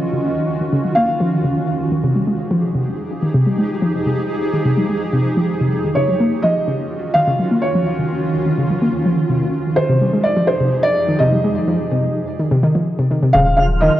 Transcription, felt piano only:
0.00 1.00 D#5 medium
0.95 1.63 F5 medium
5.95 6.45 C#5 medium
6.43 7.11 D#5 medium
7.14 7.64 F5 loud
7.62 8.30 C#5 medium
9.76 10.26 C5 loud
10.23 10.49 D5 medium
10.47 10.85 C5 medium
10.83 11.21 D5 loud
11.19 12.34 D#5 loud
13.33 13.55 F5 loud
13.57 13.62 F5 medium
13.81 13.99 D#5 medium

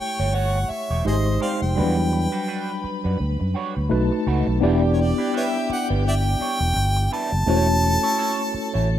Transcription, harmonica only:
0.00 0.36 G5 loud
0.35 0.72 F#5 medium
0.70 1.06 E5 medium
1.07 1.16 G#4 medium
1.07 1.15 C5 medium
1.07 1.39 D#5 medium
1.42 1.51 C5 medium
1.42 1.49 D5 medium
1.42 1.61 F5 medium
1.62 3.01 G5 medium
4.93 5.02 C#5 medium
5.01 5.35 D5 medium
5.37 5.45 B4 medium
5.37 5.43 C#5 medium
5.37 5.68 E5 medium
5.72 5.88 F#5 medium
6.08 6.15 D5 medium
6.08 6.15 E5 medium
6.08 7.09 G5 loud
7.13 8.98 A5 loud

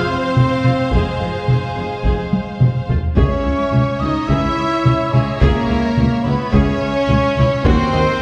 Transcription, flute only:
0.08 0.65 C6 medium
0.91 2.84 G#5 medium
3.16 4.01 C#6 medium
4.00 4.29 D#6 medium
4.27 5.14 E6 medium
5.12 5.38 G#5 medium
5.39 6.25 A#5 loud
6.24 6.51 B5 medium
6.52 7.66 C#6 loud
7.64 8.22 C6 loud

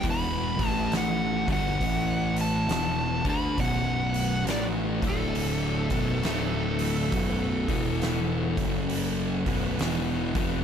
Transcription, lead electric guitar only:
0.11 0.69 B5 loud
0.69 0.92 A5 loud
0.97 1.47 F#5 medium
1.52 2.35 F#5 loud
2.41 3.23 A5 loud
3.29 3.58 B5 medium
3.61 4.44 F#5 loud
4.50 4.65 D5 medium
5.08 9.79 A4 medium

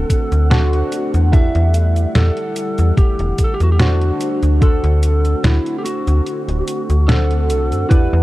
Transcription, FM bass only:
0.32 0.83 D2 medium
1.14 1.32 E2 medium
1.33 1.51 E2 soft
1.55 2.06 E2 loud
2.15 2.31 E2 medium
2.79 2.92 E2 medium
2.97 3.15 E1 soft
3.19 3.33 E1 loud
3.60 4.12 E2 medium
4.43 4.61 D2 medium
4.84 5.35 D2 loud
5.44 5.59 D2 medium
6.07 6.21 D2 medium
6.48 6.62 D1 loud
6.90 7.51 D2 medium
7.50 7.73 C2 medium
7.72 7.85 F#2 medium
7.91 8.08 E2 soft
8.13 8.23 E2 loud

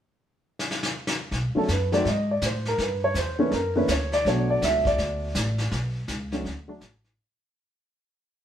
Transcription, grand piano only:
1.55 1.67 D3 medium
1.55 1.67 F#3 medium
1.55 1.68 A3 medium
1.55 1.68 C#4 medium
1.55 1.70 A4 medium
1.72 1.93 B4 medium
1.92 2.04 D#3 medium
1.92 2.04 F#3 medium
1.92 2.04 A3 medium
1.92 2.05 C4 medium
1.92 2.06 D5 medium
2.08 2.29 D#5 medium
2.31 2.43 D5 medium
2.46 2.66 C5 medium
2.68 2.80 A#4 medium
2.81 3.02 B4 medium
3.04 3.16 C#5 medium
3.18 3.39 C5 medium
3.39 3.51 D3 medium
3.39 3.51 E3 medium
3.39 3.51 A#3 medium
3.39 3.51 C#4 medium
3.39 3.53 B4 medium
3.49 3.52 A4 medium
3.54 3.75 A#4 medium
3.76 3.87 D3 medium
3.76 3.88 E3 medium
3.76 3.88 A#3 medium
3.76 3.88 C#4 medium
3.76 3.89 B4 medium
3.92 4.13 C#5 medium
4.14 4.26 D5 medium
4.27 5.28 F#3 medium
4.27 5.28 A3 medium
4.27 5.28 B3 medium
4.27 5.28 D4 medium
4.27 4.49 C#5 medium
4.50 4.62 D5 medium
4.64 4.86 E5 medium
4.87 5.68 D5 medium
6.32 6.44 D3 medium
6.32 6.44 F#3 medium
6.32 6.44 A3 medium
6.32 6.44 C#4 medium
6.68 6.80 D3 medium
6.68 6.80 F#3 medium
6.68 6.80 A3 medium
6.68 6.80 D4 medium

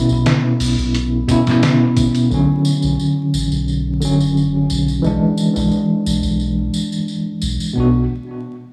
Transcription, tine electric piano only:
0.00 1.24 B2 medium
0.00 1.24 B3 medium
0.00 1.25 C#4 medium
0.00 1.26 E4 loud
1.27 2.26 B2 medium
1.27 2.27 B3 medium
1.27 2.27 C#4 medium
1.32 2.28 E4 medium
2.30 3.97 D3 medium
2.30 3.98 F#3 medium
2.34 3.99 C#4 medium
4.00 4.99 D3 medium
4.00 5.00 F#3 medium
4.05 5.01 C#4 medium
5.02 6.69 E3 medium
5.02 6.70 G#3 medium
5.07 6.71 D4 medium
7.73 8.00 B2 medium
7.73 8.01 B3 medium
7.77 8.02 D4 medium
7.77 8.04 F#4 medium

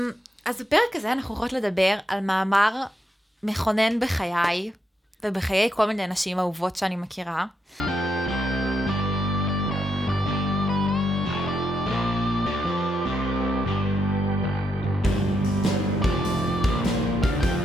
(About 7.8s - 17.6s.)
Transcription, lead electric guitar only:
7.88 8.24 G5 loud
8.29 8.89 G5 loud
8.89 9.47 D5 medium
9.49 9.68 D5 medium
9.71 10.09 C#5 medium
10.09 10.69 D5 medium
10.69 10.88 B4 medium
10.88 11.47 C#5 medium
11.48 13.82 D5 medium
16.02 16.79 D5 loud
17.23 17.28 F5 medium
17.41 17.52 G5 loud

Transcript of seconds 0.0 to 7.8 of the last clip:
אז בפרק הזה אנחנו יכולות לדבר על מאמר מכונן בחיי, ובחיי כל מיני נשים אהובות שאני מכירה,